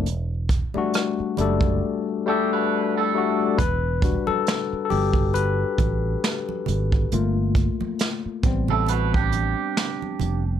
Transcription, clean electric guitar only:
X:1
M:4/4
L:1/16
Q:"Swing 16ths" 1/4=68
K:Em
V:1 name="Clean electric guitar"
z8 z2 [DG] [FB]2 [EA]3 | z16 | z6 z [EA] [FB] [DG]6 z |]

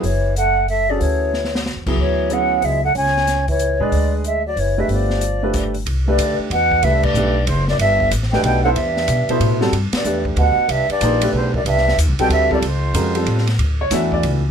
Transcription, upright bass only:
X:1
M:3/4
L:1/8
Q:"Swing" 1/4=186
K:C#phr
V:1 name="Upright bass" clef=bass
F,,,6 | D,,4- (3D,, E,, C,, | D,,4 C,,2 | C,,4- C,, A,, |
D,,4 F,,,2 | =G,,,6 | [K:Clyd] C,,2 D,, z E,,2 | C,,2 B,,,2 F,,,2 |
G,,,2 A,,,2 B,,,2 | E,,2 B,, z A,,2 | G,, z E,,2 D,, z | C,, z _B,,,2 =B,,,2 |
C,,2 (3_E,, C,, B,,, D,,2 | ^C,,2 ^E,,2 A,,2 | [K:D] D,,2 E,,2 C,,2 |]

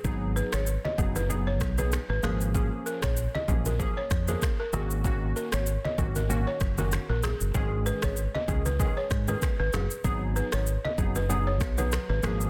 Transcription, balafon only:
X:1
M:4/4
L:1/16
Q:"Swing 16ths" 1/4=96
K:G#dor
V:1 name="Balafon"
z2 B c z d z B z c z B z B A z | z2 A c z d z A z c z A z A G z | z2 A c z d z A z c z A z A G z | z2 B c z d z B z c z B z B G z |
z2 B c z d z B z c z B z B A z |]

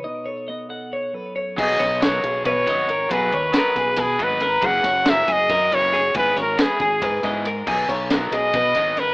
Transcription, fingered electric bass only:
X:1
M:7/8
L:1/8
Q:1/4=138
K:B
V:1 name="Fingered electric bass" clef=bass
z6 z | B,,, B,,,2 B,,, B,, G,,,2 | B,,, D,, z B,,, B,, G,,,2 | F,,, F,,,2 F,,, F,, F,,,2 |
G,,, G,,, z G,,, G,, G,,2 | B,,, B,,,2 B,,, B,, G,,,2 |]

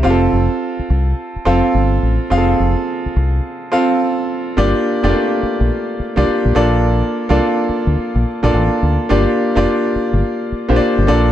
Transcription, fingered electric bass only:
X:1
M:4/4
L:1/16
Q:"Swing 16ths" 1/4=106
K:Gm
V:1 name="Fingered electric bass" clef=bass
F,,,2 F,,, z3 C,,2 z2 F,,, z G,,,2 A,,, z | F,,,2 F,,, z3 C,,2 z8 | G,,, z2 F,,, z3 B,,, z3 C,, z B,,, B,,,2- | B,,,2 z C,, z3 D,, z B,,, z B,,, A,,, z D,, z |
G,,, z2 F,,, z3 G,,, z3 B,,, z G,,, B,,,2 |]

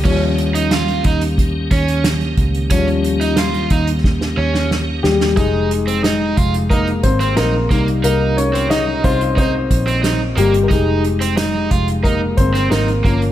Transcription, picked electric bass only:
X:1
M:4/4
L:1/8
Q:1/4=90
K:Fm
V:1 name="Picked electric bass" clef=bass
E,,3 E,,2 E,,2 D,, | E,,3 E,,2 E,,2 E,, | F,,,3 F,,,2 A,,, B,,, C,, | C,,3 C,,2 B,,,2 G,,, |
F,,,3 F,,,2 G,,, A,,, G,,, |]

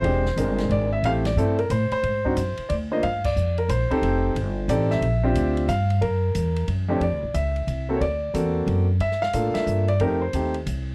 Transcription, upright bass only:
X:1
M:3/4
L:1/8
Q:"Swing" 1/4=180
K:F
V:1 name="Upright bass" clef=bass
E,,,2 G,,,2 ^G,,,2 | A,,,2 G,,2 A,, z | _A,,2 _G,, z D,,2 | G,,2 F,,2 B,,, z |
F,,,2 G,,,2 A,,,2 | B,,,2 D,,2 G,,2 | _G,,2 _F,,2 G,,2 | (3F,, D,, C,, _D,,2 C,,2 |
D,,2 E,,2 ^F,,2 | G,,2 A,, z G,,2 | F,,2 _E,,2 C,,2 |]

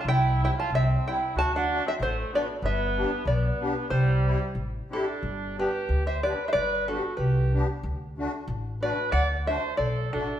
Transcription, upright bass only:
X:1
M:2/4
L:1/8
Q:"Swing" 1/4=92
K:C
V:1 name="Upright bass" clef=bass
C,,2 C,, z | D,,2 A,,, z | G,,,2 B,,, z | C,,2 A,,, z |
[K:G] G,,,2 D,,2 | G,,,2 C,,2 | D,,2 A,,,2 | D,,2 B,,, A,,, |]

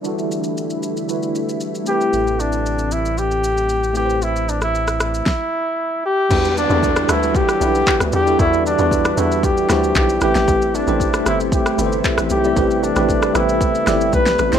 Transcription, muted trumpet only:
X:1
M:4/4
L:1/16
Q:1/4=115
K:Em
V:1 name="Muted trumpet"
z12 z2 G2- | G2 D4 E2 G6 G2 | E2 D E3 E8 G2- | G2 D4 E2 G6 G2 |
E2 D4 E2 G4 G2 G2- | G2 D4 E2 G4 z2 G2- | G2 D4 E6 B3 c |]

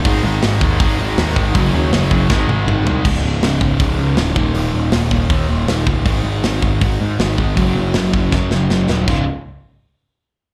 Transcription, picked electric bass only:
X:1
M:4/4
L:1/8
Q:1/4=159
K:Abmix
V:1 name="Picked electric bass" clef=bass
A,,, A,,, A,,, E,, A,,, A,,, E,, A,,, | G,,, E,, G,,, G,,, A,,, A,,, A,,, C,, | D,,, D,,, D,,, D,,, D,,, D,, =D,,, E,,, | E,,, E,,, E,,, E,,, E,, E,,, E,,, D,,, |
A,,, A,,, A,,, A,,, A,,, A,, A,,, A,,, | G,,, G,,, G,,, G,,, G,, G,,, G,,, E,,, | D,,, z6 z |]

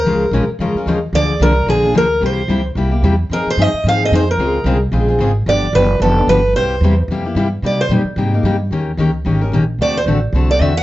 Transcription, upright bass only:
X:1
M:4/4
L:1/8
Q:"Swing" 1/4=222
K:Cphr
V:1 name="Upright bass" clef=bass
D,,2 B,,, z F,, z E,,2 | =D,,2 C,,2 B,,,2 D,,2 | C,,2 D,,2 C,,2 =E,,2 | F,, z G,, z A,,2 F,,2 |
D,,2 C,,2 B,,,2 A,,,2 | G,,,2 _G,,,2 F,,,2 =G,,,2 | C,,2 =E,,2 F,,2 G,,2 | [K:Eb] C,2 B,, z A,,2 G,,2 |
E,,2 _D,,2 A,,,2 B,,,2 | D,,2 =A,,,2 C,,2 =E,,2 |]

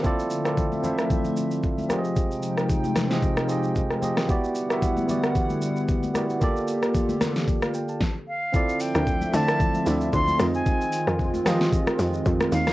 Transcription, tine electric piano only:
X:1
M:4/4
L:1/16
Q:"Swing 16ths" 1/4=113
K:F
V:1 name="Tine electric piano"
[CEFAd]2 z [CEFAd]2 z [CEFAc]6 z2 [CFG_Ad_e]2- | [CFG_Ad_e]4 z3 [CFGAe]2 z [CFGAe]3 z [CFGAe]2 | [=B,E^FGd]2 z [B,EFGe]2 z [B,EFGd]6 z2 [B,EFGd]2 | [B,FGAd]6 z3 f g a2 z3 |
[CEFAd]4- [CEFAd] z [CEFAd] [CEFAc]2 z [CEFAd]4 [C_EF_A_e]2- | [C_EF_A_e]4 z2 [CFGAe]6 z4 |]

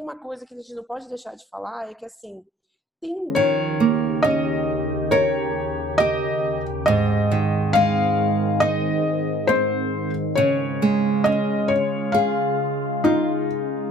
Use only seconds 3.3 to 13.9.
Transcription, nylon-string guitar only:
X:1
M:4/4
L:1/8
Q:1/4=68
K:Db
V:1 name="Nylon-string guitar"
E, B, D2 B2 =G2 | A,, E, A,2 E2 C2 | D, A, D2 A2 F2 |]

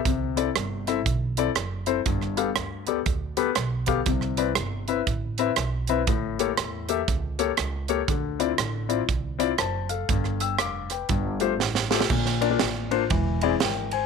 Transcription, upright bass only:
X:1
M:4/4
L:1/8
Q:"Swing" 1/4=120
K:C
V:1 name="Upright bass" clef=bass
C,,2 G,,,2 B,,,2 ^F,,,2 | G,,,2 D,,2 D,,2 B,,,2 | C,,2 G,,,2 A,,,2 B,,,2 | A,,,2 E,,2 ^C,,2 C,,2 |
D,,2 A,,,2 C,,2 ^F,,,2 | G,,,2 F,,,2 G,,,2 A,,,2 | _B,,,2 A,,,2 E,,,2 ^G,,,2 |]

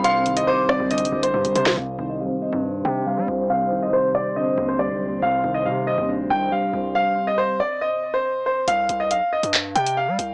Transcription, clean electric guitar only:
X:1
M:4/4
L:1/8
Q:1/4=139
K:Cm
V:1 name="Clean electric guitar" clef=bass
[C,G,D] E, G, C D,2 G,2 | C, E, G, C D2 G,2 | C, E, G, C D,2 G,2 | C, E, G, C D2 G,2- |
G,3 z4 z | z8 |]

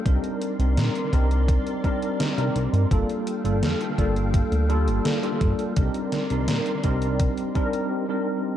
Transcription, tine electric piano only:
X:1
M:4/4
L:1/16
Q:1/4=84
K:Cdor
V:1 name="Tine electric piano"
[G,CDEB]3 [G,CDEB]3 [G,CDEB]4 [G,CDEB]3 [G,CDEB]3 | [G,B,DFA]3 [G,B,DFA]3 [G,B,DFA]4 [G,B,DFA]3 [G,B,DFA]3 | [G,CDEB]3 [G,CDEB]3 [G,CDEB]4 [G,CDEB]3 [G,CDEB]3 |]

